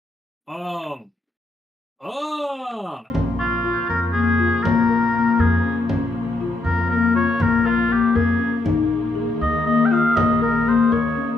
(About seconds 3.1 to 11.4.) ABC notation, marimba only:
X:1
M:11/8
L:1/8
Q:1/4=120
K:Bbm
V:1 name="Marimba"
D2 F2 B, F B, B B, B D | D2 F2 B, F B, B B, B D | E2 A2 B, F B, B B, B D |]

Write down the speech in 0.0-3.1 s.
Oh. Oh.